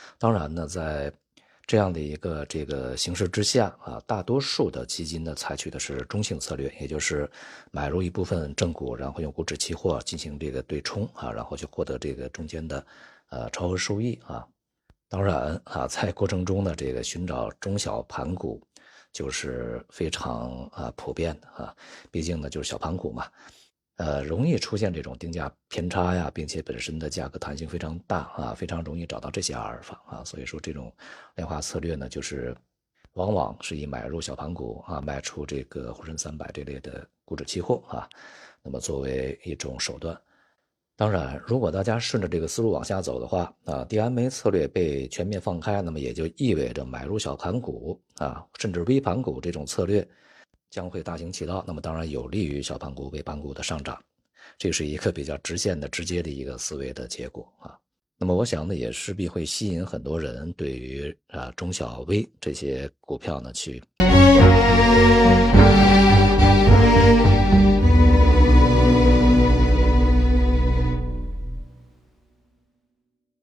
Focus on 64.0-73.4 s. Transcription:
Already playing: sub bass F#1, cello section F#3, synth drone F#3 C#4 F#4 F#5
64.10 analog synth bass F#2, double bass section F#2, viola section F#3 C#4, french horn section C#4, cello section C#4, violin section C#5 C#6, taiko low
64.39 analog synth bass F#2, double bass section F#2, viola section F#3 C#4, french horn section A#3, cello section A#3, violin section A#4 A#5, taiko
64.68 analog synth bass F#2, double bass section F#2, viola section F#3 C#4
64.96 analog synth bass F#2
65.25 double bass section F#2, analog synth bass F#3, viola section F#3 C#4
65.53 sub bass G1, analog synth bass G2, double bass section G2, viola section D3 A#3, french horn section G3, cello section G3, synth drone A#3 D4 G4 D5, violin section G4 G5, taiko
65.82 analog synth bass G2, double bass section G2, viola section D3 A#3
66.10 analog synth bass G2, double bass section G2, viola section D3 A#3
66.38 analog synth bass G2, double bass section G2, viola section D3 A#3, cello section G3, french horn section G3, violin section G4 G5, taiko low
66.67 analog synth bass G2, double bass section G2, viola section D3 A#3, cello section A#3, french horn section A#3, violin section A#4 A#5, taiko
66.95 analog synth bass G2, double bass section G2, viola section D3 A#3, taiko low-mid
67.24 analog synth bass G2, french horn section G3, cello section G3, violin section G4 G5, taiko low-mid
67.53 double bass section G2, viola section D3 A#3, analog synth bass G3, taiko low
67.81 sub bass B1, double bass section B1, viola section D3 D4, french horn section B3, cello section B3, synth drone B3 D4 F#4 D5, violin section B4 B5, sub drop

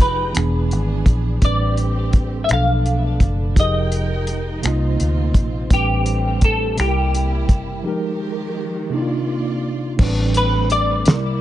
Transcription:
Already playing: fingered electric bass F1, string section F3 G#3 D#4 G5 A#5, tine electric piano F3 D#4 F4 G4 G#4
0.01 clean electric guitar B4
0.33 fingered electric bass E1, tine electric piano E3 B3 D4, string section E3 B3 D4 G#4, closed hi-hat
0.37 tine electric piano G#4, finger snap
0.71 fingered electric bass G#1, closed hi-hat
1.06 fingered electric bass A#1, kick, closed hi-hat
1.40 fingered electric bass A1, tine electric piano A2 G3 C4 D4, string section A3 C4 G4, kick, closed hi-hat
1.45 tine electric piano B4, clean electric guitar D5
1.77 closed hi-hat
2.13 kick, closed hi-hat
2.44 tine electric piano B2, clean electric guitar E5
2.49 fingered electric bass B1, tine electric piano F3 D4, string section B3 D4, finger snap, closed hi-hat
2.53 tine electric piano A4, clean electric guitar F5
2.86 closed hi-hat
3.20 fingered electric bass F#1, kick, closed hi-hat
3.55 fingered electric bass F1, tine electric piano F3 D#4 G4, string section F3 G#3 D#4 A#4 G5, kick, closed hi-hat
3.59 tine electric piano G#4 A#4, clean electric guitar D#5
3.92 closed hi-hat
4.27 closed hi-hat
4.62 fingered electric bass C2, tine electric piano C3 A#3 D#4, string section C3 A#3 C4 F4, finger snap, closed hi-hat
4.66 tine electric piano F4 D#5
5.00 fingered electric bass D2, closed hi-hat
5.34 fingered electric bass A#1, kick, closed hi-hat
5.69 fingered electric bass A1, tine electric piano A2 G3 C4 D4, string section G3 A3 C4, kick, closed hi-hat
5.73 clean electric guitar G4, tine electric piano B4
6.06 closed hi-hat
6.41 clean electric guitar A4, kick, closed hi-hat
6.76 fingered electric bass C2, tine electric piano C3 G3 E4, string section C3 A#3 E4, finger snap, closed hi-hat
6.80 clean electric guitar G4, tine electric piano A4
6.88 tine electric piano A#4
7.14 closed hi-hat
7.49 fingered electric bass F#1, kick, closed hi-hat
7.83 string section D#3 F3 G#3 G4 A#4, tine electric piano F3 G#3 D#4 G4
7.88 tine electric piano A#4
8.90 tine electric piano C3 A#3 D4, string section C3 A#3 F4 D5
8.94 tine electric piano D#4 E4
9.01 tine electric piano F4
9.97 fingered electric bass A1, tine electric piano A2 G3 B3 D4, string section G3 A3 C4, kick, crash
10.03 tine electric piano C4 B4
10.34 clean electric guitar B4, closed hi-hat
10.70 clean electric guitar D5, closed hi-hat
11.05 fingered electric bass C2, tine electric piano C3 G3 E4, string section C3 G3 A#3 E4, snare, closed hi-hat
11.10 tine electric piano A#4

